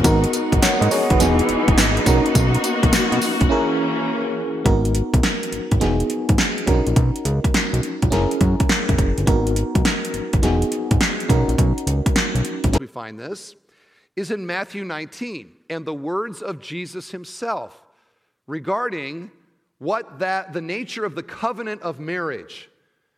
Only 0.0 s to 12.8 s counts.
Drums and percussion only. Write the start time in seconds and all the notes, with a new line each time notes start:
0.04 kick, closed hi-hat, tambourine
0.24 closed hi-hat
0.33 closed hi-hat, tambourine
0.52 kick, closed hi-hat
0.62 snare, clap, closed hi-hat, tambourine
0.82 closed hi-hat
0.91 open hi-hat, tambourine
1.10 kick, closed hi-hat
1.20 snare, closed hi-hat, tambourine
1.39 closed hi-hat
1.49 closed hi-hat
1.68 kick, closed hi-hat
1.78 snare, clap, closed hi-hat, tambourine
1.97 closed hi-hat
2.06 kick, closed hi-hat, tambourine
2.26 closed hi-hat
2.35 kick, closed hi-hat, tambourine
2.54 closed hi-hat
2.64 closed hi-hat, tambourine
2.83 kick, closed hi-hat
2.93 snare, clap, closed hi-hat, tambourine
3.12 closed hi-hat
3.22 open hi-hat, tambourine
3.41 kick, closed hi-hat
4.66 kick, closed hi-hat
4.85 closed hi-hat
4.95 closed hi-hat
5.14 kick, closed hi-hat
5.23 snare, clap, closed hi-hat
5.43 closed hi-hat
5.52 closed hi-hat
5.71 kick, closed hi-hat
5.81 snare, closed hi-hat
6.00 closed hi-hat
6.10 closed hi-hat
6.29 kick, closed hi-hat
6.38 snare, clap, closed hi-hat
6.58 closed hi-hat
6.67 kick, closed hi-hat
6.87 closed hi-hat
6.96 kick, closed hi-hat
7.16 closed hi-hat
7.25 closed hi-hat
7.44 kick, closed hi-hat
7.54 snare, clap, closed hi-hat
7.74 closed hi-hat
7.83 closed hi-hat
8.02 kick, closed hi-hat
8.12 snare, closed hi-hat
8.31 closed hi-hat
8.41 kick, closed hi-hat
8.60 kick, closed hi-hat
8.69 snare, clap, closed hi-hat
8.89 kick, closed hi-hat
8.98 kick, closed hi-hat
9.18 closed hi-hat
9.27 kick, closed hi-hat
9.47 closed hi-hat
9.56 closed hi-hat
9.75 kick, closed hi-hat
9.85 snare, clap, closed hi-hat
10.05 closed hi-hat
10.14 closed hi-hat
10.33 kick, closed hi-hat
10.43 snare, closed hi-hat
10.62 closed hi-hat
10.72 closed hi-hat
10.91 kick, closed hi-hat
11.01 snare, clap, closed hi-hat
11.20 closed hi-hat
11.29 kick, closed hi-hat
11.49 closed hi-hat
11.58 kick, closed hi-hat
11.78 closed hi-hat
11.87 closed hi-hat
12.06 kick, closed hi-hat
12.16 snare, clap, closed hi-hat
12.36 closed hi-hat
12.45 closed hi-hat
12.64 kick, closed hi-hat
12.73 snare, closed hi-hat